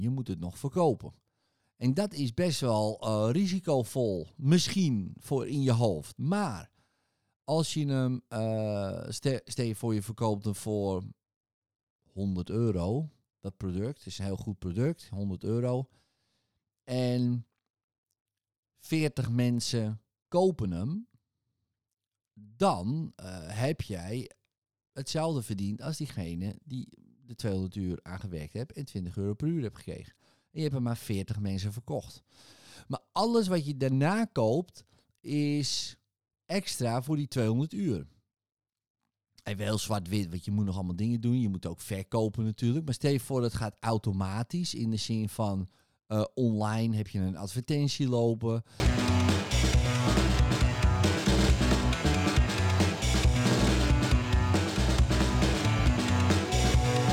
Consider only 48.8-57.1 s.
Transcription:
48.85 B1 B2, kick, ride
48.97 B2, snare
49.08 F#2, ride
49.20 ride
49.29 E3, snare, ride
49.51 B1, open hi-hat
49.63 snare
49.73 B2, kick, ride
49.85 B2, ride
49.95 ride
50.07 B1, snare
50.17 E3, snare, ride
50.29 D3, snare
50.39 B2, kick, ride
50.51 snare
50.61 B1 B2, kick, ride
50.73 B2
50.83 F#2, kick, ride
51.04 E3, snare, ride
51.16 snare
51.26 B1, snare, ride
51.32 snare, ride
51.38 snare, ride
51.43 snare, ride
51.48 B1, kick, ride
51.60 B2, snare
51.71 snare, ride
51.83 B1
51.92 E3, ride
52.04 D2 D3, snare
52.14 F#2, ride
52.26 snare
52.36 B1 B2, kick, ride
52.48 B2, snare
52.58 F#2, ride
52.70 ride
52.79 E3, snare, ride
53.02 B1, open hi-hat
53.14 snare
53.23 B2, kick, ride
53.35 B2, ride
53.45 snare, ride
53.51 snare, ride
53.57 B1, snare, ride
53.62 snare, ride
53.67 E3, snare, ride
53.79 D3, snare
53.90 B2, kick, ride
54.02 snare
54.11 B1 B2, kick, ride
54.23 B2
54.33 F#2, kick, ride
54.54 E3, snare, ride
54.67 snare
54.76 B1, snare, ride
54.88 snare
54.98 B1, kick, ride
55.10 B2, snare
55.20 snare, ride
55.33 B1
55.42 B1 E3, snare, ride
55.54 D3, snare
55.64 A2, ride
55.77 A1
55.86 B1 B2 D3 B3 F#4, kick, ride
55.98 B2, snare
56.08 F#2, ride
56.20 ride
56.30 E3, snare, ride
56.52 B1, open hi-hat
56.64 snare
56.74 B2, kick, ride
56.85 B2, ride
56.96 ride
57.08 B1, snare

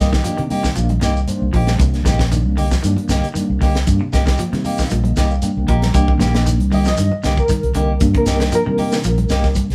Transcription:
Already playing: D#3 A#3 D#5
0.00 C2 A#3 D#4 G4, snare
0.13 D#3 D#4 G4, kick, snare, shekere
0.24 D#3 F3 A#3 D4 D#4 G4, closed hi-hat, shekere
0.37 C3 D#3, closed hi-hat
0.50 A#3 D#4 G4 G5, open hi-hat, high conga, low conga, shekere
0.63 D#3, kick, snare, shekere
0.76 A#1 D#3 F3 A#3 D4 F5, closed hi-hat, shekere
0.89 D#5, closed hi-hat, high conga
1.01 C2 D#3 A#3 D#4 G4, snare, closed hi-hat, low conga, shekere
1.16 shekere
1.27 D#3 A#3 D4 C5, closed hi-hat, high conga, shekere
1.42 C2
1.53 A#1 F3 A#3 D#4 G4, kick, open hi-hat, low conga, shekere
1.67 snare, closed hi-hat, high conga
1.79 C2 C3 D#3 A#3 D4, kick, closed hi-hat, low conga, shekere
1.94 snare, closed hi-hat
2.04 A#1 D#3 A#3 D#4 G4, kick, snare, closed hi-hat, high conga, shekere
2.19 kick, snare, shekere
2.32 D#3 A#3 D4, closed hi-hat, shekere
2.45 C2, high conga
2.57 D3 A#3 D#4 G4, open hi-hat, high conga, low conga, shekere
2.71 F3, kick, snare, shekere
2.83 G2 D#3 A#3 D4, closed hi-hat, shekere
2.97 closed hi-hat, high conga
3.09 C2 D3 A#3 D#4 G4, snare, closed hi-hat, low conga, shekere
3.23 closed hi-hat, shekere
3.34 D#3 A#3 D4, muted fingered electric bass stroke, closed hi-hat, high conga, shekere
3.50 C2
3.61 C2 D3 A#3 D#4 G4, kick, snare, open hi-hat, low conga, shekere
3.75 snare, closed hi-hat
3.87 G2 D#3 A#3 D4, kick, closed hi-hat, shekere
4.01 C3
4.13 C2 A#3 D#4 G4, kick, snare, closed hi-hat, high conga, shekere
4.26 D#3 D#4 G4, kick, snare, shekere
4.38 D#3 F3 A#3 C4, closed hi-hat, shekere
4.52 C3 D#3, snare, closed hi-hat, high conga
4.64 A#3 D#4 G4 F5, open hi-hat, high conga, low conga, shekere
4.78 D#3, kick, snare, shekere
4.90 A#1 D3 D#3 F3 A#3 D#5, closed hi-hat, high conga, shekere
5.04 closed hi-hat, high conga
5.16 C2 D#3 A#3 D#4 G4, kick, snare, closed hi-hat, low conga, shekere
5.30 F5, shekere
5.42 D#3 A#3 D4 G5, closed hi-hat, high conga, shekere
5.57 C2
5.67 A#1 F3 A#3 D#4 G4 A#5, kick, closed hi-hat, low conga, shekere
5.82 snare, closed hi-hat, high conga
5.94 C2 C3 D#3 A#3 D4 D#4 G4, kick, closed hi-hat, low conga, shekere
6.08 kick
6.19 A#1 D#3 A#3 G4, muted clean electric guitar stroke, snare, closed hi-hat, high conga, shekere
6.34 D#4 G4, snare, closed hi-hat, shekere
6.46 D#3, closed hi-hat, shekere
6.60 C2, closed hi-hat, high conga
6.71 D3 A#3 D#4 G4 D#5, open hi-hat, high conga, low conga, shekere
6.85 F3 D#5, snare, closed hi-hat, shekere
6.97 G2 D#3, closed hi-hat, high conga, shekere
7.11 high conga
7.23 C2 D3 A#3 G4, snare, closed hi-hat, shekere
7.37 A#4, kick, shekere
7.48 D#3, muted fingered electric bass stroke, kick, closed hi-hat, high conga, shekere
7.63 C2, closed hi-hat
7.74 C2 D3 A#3 D#4 G4, closed hi-hat, low conga, shekere
8.00 G2 D#3 A#3 D4, kick, closed hi-hat, low conga, shekere
8.14 C3 A#4, kick, closed hi-hat
8.26 C2 D#4 G4, snare, closed hi-hat, high conga, shekere
8.40 D#3 D#4 G4, snare, closed hi-hat, shekere
8.52 F3 A#4, closed hi-hat, shekere
8.66 C3 D#3, high conga
8.78 A#3 D#4 G4, open hi-hat, high conga, low conga, shekere
8.92 D#3, snare, shekere
9.04 A#1 F3, closed hi-hat, shekere
9.18 closed hi-hat, high conga
9.29 C2 A#3 D#4 G4, muted clean electric guitar stroke, snare, closed hi-hat, low conga, shekere
9.43 kick, snare, shekere
9.55 kick, closed hi-hat, high conga, shekere
9.70 C2, snare, closed hi-hat

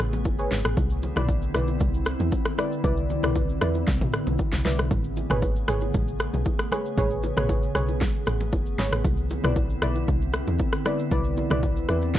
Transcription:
Already playing: C#3 A3 B3 G#4
0.00 A1
0.13 low bongo, shaker
0.25 F#1, kick, high bongo, shaker
0.39 G#4 B4 C#5, shaker
0.51 G#1, snare, low conga, shaker
0.65 A1, cross-stick, shaker
0.77 C2 D3 C4 E4, kick, low conga, shaker
0.90 shaker
1.02 high bongo, low bongo, shaker
1.16 B1 E4 B4 D5, cross-stick, mid tom, shaker
1.29 kick, high bongo, shaker
1.42 shaker
1.54 B1 E4 B4 D5, cross-stick, shaker
1.67 high bongo, shaker
1.80 C2, kick, low conga, shaker
1.94 shaker
2.06 cross-stick, shaker
2.20 E2, low bongo, shaker
2.32 kick, high bongo, shaker
2.45 cross-stick, shaker
2.58 E4 B4 D5, cross-stick, low conga, shaker
2.72 shaker
2.84 C2 E4 B4 D5, kick, low conga, shaker
2.97 shaker
3.09 high bongo, low bongo, shaker
3.23 C2 E4 B4 D5, cross-stick, mid tom, shaker
3.36 kick, high bongo, shaker
3.49 shaker
3.61 E2 E4 B4 D5, cross-stick, shaker
3.74 high bongo, shaker
3.87 C2, kick, snare, low conga, shaker
4.01 A1, mid tom, shaker
4.13 cross-stick, shaker
4.27 B1, low bongo, shaker
4.39 kick, high bongo, shaker
4.52 C2, snare, shaker
4.65 C2 E4 B4 D5, snare, open hi-hat, low conga, shaker
4.79 B1, cross-stick, shaker
4.91 A1 C#3 A3 B3 G#4, kick, low conga, shaker
5.04 shaker
5.16 high bongo, low bongo, shaker
5.30 G#1 G#4 B4 C#5, cross-stick, mid tom, shaker
5.42 kick, high bongo, shaker
5.56 shaker
5.68 G#1 G#4 B4 C#5, cross-stick, shaker
5.81 high bongo, shaker
5.94 A1, kick, low conga, shaker
6.08 shaker
6.19 cross-stick, shaker
6.33 B1, low bongo, shaker
6.45 kick, high bongo, shaker
6.59 cross-stick, shaker
6.71 G#4 B4 C#5, cross-stick, low conga, shaker
6.86 shaker
6.97 A1 G#4 B4 C#5, kick, low conga, shaker
7.10 shaker
7.23 high bongo, low bongo, shaker
7.37 A1 G#4 B4 C#5, cross-stick, mid tom, shaker
7.49 kick, high bongo, shaker
7.63 shaker
7.75 B1 G#4 B4 C#5, cross-stick, shaker
7.88 high bongo, shaker
8.01 kick, snare, low conga, shaker
8.15 shaker
8.26 A1, cross-stick, shaker
8.40 low bongo, shaker
8.52 F#1, kick, high bongo, shaker
8.66 shaker
8.78 G#1 G#4 B4 C#5, snare, low conga, shaker
8.92 A1, cross-stick, shaker
9.04 C2 D3 C4 E4, kick, low conga, shaker
9.17 shaker
9.30 high bongo, low bongo, shaker
9.44 B1 E4 B4 D5, cross-stick, mid tom, shaker
9.56 kick, high bongo, shaker
9.70 shaker
9.82 B1 E4 B4 D5, cross-stick, shaker
9.95 high bongo, shaker
10.08 C2, kick, low conga, shaker
10.22 shaker
10.33 cross-stick, shaker
10.47 E2, low bongo, shaker
10.59 kick, high bongo, shaker
10.73 cross-stick, shaker
10.85 E4 B4 D5, cross-stick, low conga, shaker
10.99 shaker
11.11 C2 E4 B4 D5, kick, low conga, shaker
11.24 shaker
11.37 high bongo, low bongo, shaker
11.50 C2 E4 B4 D5, cross-stick, mid tom, shaker
11.63 kick, high bongo, shaker
11.77 shaker
11.89 E2 E4 B4 D5, cross-stick, shaker
12.02 high bongo, shaker
12.14 kick, snare, low conga, shaker

